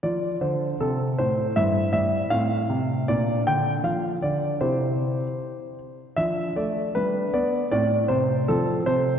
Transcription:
<<
  \new Staff \with { instrumentName = "Grand piano" } { \time 2/4 \key f \major \tempo 4 = 78 << { d''8 c''8 a'8 c''8 | e''8 e''8 f''4 | d''8 g''8 f''8 d''8 | c''4. r8 |
\key d \dorian e''8 d''8 b'8 d''8 | d''8 c''8 a'8 c''8 | } \\ { f'2 | e'4 c'4 | d'2 | r2 |
d'4 d'4 | c'4 c'4 | } >> }
  \new Staff \with { instrumentName = "Grand piano" } { \clef bass \time 2/4 \key f \major f8 d8 c8 a,8 | g,8 g8 a,8 c8 | bes,8 d8 f8 d8 | <c e' g'>4 r4 |
\key d \dorian f8 a8 g8 b8 | a,8 c8 f8 c8 | }
>>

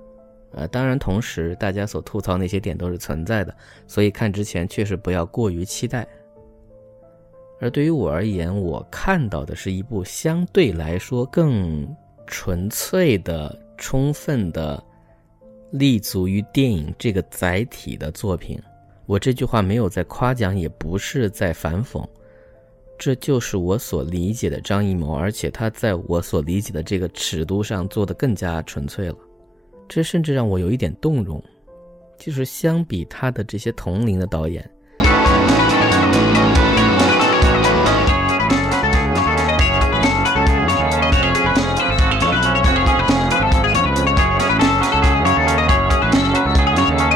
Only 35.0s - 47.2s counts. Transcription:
<<
  \new Staff \with { instrumentName = "Clean electric guitar" } { \time 7/8 \key fis \dorian \tempo 4 = 138 a'8 cis''16 a'8 b'16 a'16 cis''8 dis''16 b'8 dis''16 cis''16 | a'8 cis''16 a'8 b'16 a'16 cis''8 dis''16 b'8 dis''16 cis''16 | cis''8 gis'16 b'16 a'8 b'16 a'8 gis'16 cis''16 a'8 dis''16 | cis''8 gis'16 b'16 a'8 b'16 a'8 gis'16 cis''16 a'8 dis''16 |
cis''8 gis'16 b'16 gis'8 b'16 a'8 gis'16 cis''16 b'8 cis''16 | cis''8 gis'16 b'16 gis'8 b'16 a'8 gis'16 cis''16 b'8 cis''16 | cis''8 gis'16 b'16 a'8 b'16 a'8 gis'16 cis''16 a'8 dis''16 | cis''8 gis'16 b'16 a'8 b'16 a'8 gis'16 cis''16 a'8 dis''16 | }
  \new Staff \with { instrumentName = "Overdriven electric guitar" } { \time 7/8 \key fis \dorian <a dis' fis' b'>8 <dis' fis' b'>8 <a dis' fis' b'>8 <dis' fis' b'>4 <dis' fis' b'>8 <a dis' fis' b'>8 | <a dis' fis' b'>8 <dis' fis' b'>8 <a dis' fis' b'>8 <dis' fis' b'>4 <dis' fis' b'>8 <a dis' fis' b'>8 | r2. r8 | r2. r8 |
r2. r8 | r2. r8 | r2. r8 | r2. r8 | }
  \new Staff \with { instrumentName = "Clean electric guitar" } { \time 7/8 \key fis \dorian << { <dis cis' fis' b'>8 fis'8 cis'4 fis'4 cis'8 | b'8 fis'8 cis'4 fis'4 cis'8 | gis'8 cis'4. gis'4 cis'8 | gis'8 cis'4. gis'4 cis'8 |
fis'16 gis'16 cis'4. fis'16 a'8. cis'8 | fis'16 gis'16 cis'2. | gis'8 cis'4. gis'4 cis'8 | gis'8 cis'4. gis'4 cis'8 | } \\ { a,4. dis4 a,4 | a,4. dis4 a,4 | fis,4. fis4 cis4 | fis,4. fis4 cis4 |
eis,4. eis4 eis,4 | eis,4. eis4. eis,8 | fis,4. fis4 cis4 | fis,4. fis4 cis4 | } >> }
  \new Staff \with { instrumentName = "Fingered electric bass" } { \clef bass \time 7/8 \key fis \dorian a,,16 r16 fis,8 a,,8 r16 a,16 fis,8 a,,4~ | a,,8 a,,16 fis,8 r8. a,,8. dis,16 gis,,8 | fis,,8 r16 a,,16 fis,,8 r16 cis,8. fis,16 dis,8. | fis,,8 r16 a,,16 fis,,8 r16 cis,8. fis,16 dis,8. |
eis,,8 r16 eis,,16 eis,,8 r16 gis,,8. eis,16 b,,8. | eis,,8 r16 eis,,16 eis,,8 r16 gis,,8. eis,16 cis,8. | fis,,8 r16 a,,16 fis,,8 r16 cis,8. fis,16 dis,8. | fis,,8 r16 a,,16 fis,,8 r16 cis,8. fis,16 dis,8. | }
  \new DrumStaff \with { instrumentName = "Drums" } \drummode { \time 7/8 <hh bd>8 <hh bd sn>8 <hh sn>8 hh8 <hh sn>8 <hh sn>8 hh8 | <hh bd>8 hh8 <hh sn>8 <hh sn>8 <hh bd>8 hh8 <hh sn>8 | <hh bd>8 hh8 <hh sn>8 <hh sn>8 <hh bd sn>8 <hh sn>8 <hh sn>8 | <hh bd>8 <hh bd>8 <hh sn>8 hh8 <hh bd>8 <hh sn>8 hh8 |
<hh bd>8 hh8 <hh sn>8 hh8 <hh bd>8 <hh sn>8 hh8 | <hh bd>8 <hh bd>8 <hh sn>8 hh8 <hh bd>8 hh8 hh8 | <hh bd>8 <hh sn>8 <hh sn>8 <hh sn>8 <hh bd>8 hh8 hh8 | <hh bd>8 <hh bd>8 <hh sn>8 hh8 <hh bd>8 <hh sn>8 hh8 | }
>>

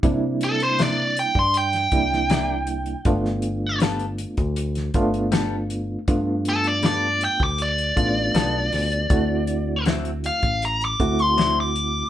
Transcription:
<<
  \new Staff \with { instrumentName = "Lead electric guitar" } { \time 4/4 \key g \mixolydian \tempo 4 = 79 r8 a'16 c''16 d''8 g''16 c'''16 g''2~ | g''4 r2. | r8 a'16 d''16 d''8 g''16 d'''16 d''2~ | d''4 r8 f''8 bes''16 d'''8 c'''8 d'''8. | }
  \new Staff \with { instrumentName = "Reed electric piano" } { \time 4/4 \key g \mixolydian <g bes d' e'>2 r8 <g bes d' e'>4. | <a b d' f'>2 r8 <a b d' f'>4. | <a b d' f'>2 r8 <a b d' f'>4. | <a c' e' fis'>2 r8 <a c' e' fis'>4. | }
  \new Staff \with { instrumentName = "Clean electric guitar" } { \time 4/4 \key g \mixolydian r4 <c bes d' e'>8 r4. <c bes d' e'>8 r8 | r4 <g b f' a'>8 r4. <g b f' a'>8 r8 | r4 <g b f' a'>8 r4. <g b f' a'>8 r8 | r4 <d fis c' e'>8 r4. <d fis c' e'>8 r8 | }
  \new Staff \with { instrumentName = "Fingered electric bass" } { \clef bass \time 4/4 \key g \mixolydian c4.~ c16 g,8. c,4. | g,,4.~ g,,16 d,8. g,,4. | g,4.~ g,16 d,8. a,,8 b,,8 d,8 | d,4.~ d,16 a,,8. d,4. | }
  \new DrumStaff \with { instrumentName = "Drums" } \drummode { \time 4/4 <hh bd>8 hh16 hh16 <hh sn>8 hh16 bd16 hh16 <hh sn>16 <hh bd>16 sn16 <hh sn>8 hh16 hh16 | <hh bd>16 sn16 hh8 <hh sn>16 hh16 hh16 <hh bd>16 hh16 <hh sn>16 <hh bd>16 hh16 <hh sn>8 hh8 | <hh bd>8 hh16 hh16 <hh sn>8 hh16 bd16 hh16 hh16 <hh bd>8 <hh sn>8 <hho sn>16 hh16 | <hh bd>8 hh8 <hh sn>16 hh16 hh16 <hh bd>16 hh16 hh16 <hh bd>16 hh16 <hh sn>8 hh8 | }
>>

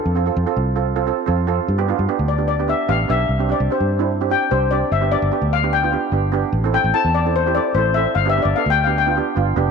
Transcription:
<<
  \new Staff \with { instrumentName = "Steel pan" } { \time 4/4 \key g \mixolydian \tempo 4 = 148 a'2 r2 | r4. d''8 d''8 e''8 f''8 e''8~ | e''8 d''8 c''8 r4 g''8 c''8 d''8 | e''8 d''4 f''8 g''4. r8 |
r8 g''8 a''8 d''8 c''8 d''8 c''8 e''8 | \tuplet 3/2 { f''8 e''8 d''8 f''8 g''8 f''8 } g''4 r4 | }
  \new Staff \with { instrumentName = "Steel pan" } { \time 4/4 \key g \mixolydian r16 <c' f' a'>16 <c' f' a'>16 r16 <c' f' a'>8 r16 <c' f' a'>16 r16 <c' f' a'>16 <c' f' a'>16 r16 <c' f' a'>16 r16 <c' f' a'>8 | r16 <b d' g'>16 <b d' f'>16 r16 <b d' g'>8 r16 <b d' g'>16 r16 <b d' g'>16 <b d' g'>16 r16 <b d' g'>16 r16 <b d' g'>8 | r16 <c' d' g'>16 <c' d' g'>16 r16 <c' d' g'>8 r16 <c' d' e'>16 r16 <c' d' g'>16 <c' d' g'>16 r16 <c' d' g'>16 r16 <c' d' g'>8 | r16 <b d' g'>16 <b d' g'>16 r16 <b d' g'>8 r16 <b d' g'>16 r16 <b d' f'>16 <b d' g'>16 r16 <b d' g'>16 r16 <b d' g'>8 |
r16 <c' e' a'>16 <c' e' a'>16 r16 <c' e' a'>8 r16 <c' e' a'>16 r16 <c' e' g'>16 <c' e' a'>16 r16 <c' e' a'>16 r16 <c' e' a'>8 | r16 <b d' g'>16 <b d' g'>16 r16 <b d' a'>8 r16 <b d' g'>16 r16 <b d' f'>16 <b d' g'>16 r16 <b d' f'>16 r16 <b d' g'>8 | }
  \new Staff \with { instrumentName = "Fingered electric bass" } { \clef bass \time 4/4 \key g \mixolydian f,8. f,16 r16 c,4.~ c,16 f,4 | g,8. g,16 r16 d,4.~ d,16 a,,8 b,,8 | c,8. c,16 r16 g,4.~ g,16 c,4 | g,,8. g,,16 r16 d,4.~ d,16 g,,4 |
a,,8. a,,16 r16 e,4.~ e,16 a,,4 | g,,8. g,,16 r16 d,4.~ d,16 g,,8 f,,8 | }
>>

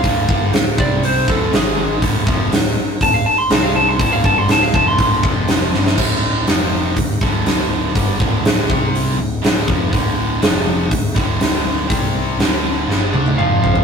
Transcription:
<<
  \new Staff \with { instrumentName = "Lead electric guitar" } { \time 4/4 \key d \minor \tempo 4 = 121 f''4. d''8 c''8 a'8 gis'4 | r2 a''16 f''16 a''16 c'''16 a''16 f''16 a''16 c'''16 | a''16 f''16 a''16 c'''16 a''16 f''16 a''16 c'''16 c'''2 | r1 |
r1 | r1 | r2. f''8 f''8 | }
  \new Staff \with { instrumentName = "Distorted electric guitar" } { \clef bass \time 4/4 \key d \minor <d, a, d>8 <g, d g>8 <d, a,>8 <c g c'>4 <d, a, d>8 <gis, dis gis>4 | <d, a, d>8 <f, c f>8 <d, a,>8 r8 <d, a,>8 r8 <c g c'>4 | <d, a, d>8 <g, d g>8 <d, a,>8 <f, c f>8 <d, a, d>8 <f, c f>4 <g, d g>8 | <d, a, d>4 <f, c f>4 <d, a,>8 <d, a, d>4. |
<g, d g>8 <d, a, d>4 <c g c'>4 <d, a,>8 <d, a, d>8 <f, c f>8 | <d, a, d>4 <f, c f>4 <d, a,>8 <d, a, d>4. | <c g c'>4 <d, a, d>4 <g, d g>8 <d a d'>8 <f, c f>4 | }
  \new Staff \with { instrumentName = "Picked electric bass" } { \clef bass \time 4/4 \key d \minor d,,8 g,,8 d,,8 c,4 d,,8 gis,,4 | d,,8 f,,8 d,,8 r8 d,,8 r8 c,4 | d,,8 g,,8 d,,8 f,,8 d,,8 f,,4 g,,8 | d,,4 f,,4 d,,8 d,,4. |
g,,8 d,,4 c,4 d,,8 d,,8 f,,8 | d,,4 f,,4 d,,8 d,,4. | c,4 d,,4 g,,8 d,8 f,,4 | }
  \new DrumStaff \with { instrumentName = "Drums" } \drummode { \time 4/4 <hho bd>8 bd8 <hho sn>8 bd8 hho8 bd8 <hho sn>4 | <hho bd>8 bd8 <hho sn>4 <hho bd>4 <hho sn>4 | <hho bd>8 bd8 <hho sn>8 bd8 <hho bd>8 bd8 <hho sn>8 sn16 sn16 | <cymc bd>4 <hho sn>4 <hho bd>8 bd8 <hho sn>4 |
<hho bd>8 bd8 <hho sn>8 bd8 hho4 <hho sn>8 bd8 | <hho bd>4 <hho sn>4 <hho bd>8 bd8 <hho sn>4 | <hho bd>4 <hho sn>4 sn8 tommh16 tommh16 toml8 tomfh16 tomfh16 | }
>>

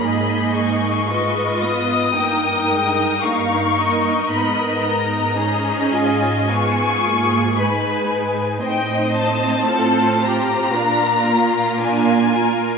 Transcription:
<<
  \new Staff \with { instrumentName = "Violin section" } { \time 4/4 \key aes \dorian \tempo 4 = 57 ces'''8 des'''4 ees'''4. des'''4 | ces'''8 bes''4 aes''8 des'''4 ces'''8 r8 | g''8 a''4 bes''4. aes''4 | }
  \new Staff \with { instrumentName = "Violin section" } { \time 4/4 \key aes \dorian << { ees''4 ees''4 g''4 f''8 ees''8~ | ees''4 ees''4 aes''4 aes''4 | ees''4 c''4 bes'4 bes'4 | } \\ { aes'4 ces''4 bes'2~ | bes'4 aes'4 aes'4 ces''4 | c''4 a'8 g'8 f'2 | } >> }
  \new Staff \with { instrumentName = "Viola section" } { \time 4/4 \key aes \dorian << { ees'4 f'4 ees'2~ | ees'4 ees'8 f'8 f'4 ees'4 | ees'4 f'4 d'4 d'8 f'8 | } \\ { bes4 aes8 ces'8 bes8 aes8 bes4 | ces'4 des'4 ces'8 bes8 aes4 | c'2 d'8 bes4. | } >> }
  \new Staff \with { instrumentName = "Cello section" } { \clef bass \time 4/4 \key aes \dorian aes,2 g,2 | aes,1 | a,2 bes,2 | }
>>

